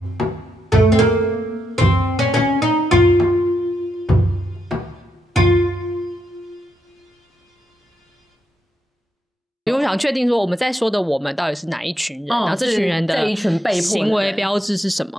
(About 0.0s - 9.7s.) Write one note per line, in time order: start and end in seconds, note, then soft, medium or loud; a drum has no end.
0.00 0.15 C4 medium
0.06 darbuka ka soft
0.20 darbuka tek medium
0.20 frame drum medium
0.46 darbuka ka soft
0.72 0.92 A3 medium
0.72 darbuka dum medium
0.72 frame drum medium
0.92 0.99 C4 medium
0.99 1.82 A#3 medium
0.99 darbuka tek medium
0.99 frame drum medium
1.78 2.19 C4 medium
1.78 darbuka dum medium
1.78 frame drum medium
2.19 2.33 C#4 medium
2.19 darbuka ka soft
2.34 2.62 C#4 medium
2.34 darbuka tek medium
2.34 frame drum medium
2.62 2.91 D#4 medium
2.62 darbuka ka soft
2.91 4.99 F4 medium
2.91 darbuka dum medium
2.91 frame drum medium
3.20 darbuka tek medium
3.20 frame drum medium
3.35 darbuka ka soft
3.78 darbuka ka soft
3.94 darbuka ka soft
4.09 darbuka dum medium
4.09 frame drum medium
4.56 darbuka ka soft
4.71 darbuka tek medium
4.71 frame drum medium
5.36 8.33 F4 medium
5.36 darbuka dum medium
5.36 frame drum medium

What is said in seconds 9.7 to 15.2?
因为我想确定说我们在说的我们到底是哪一群人，哦、然后这群人的这一群被迫行为标志是什么？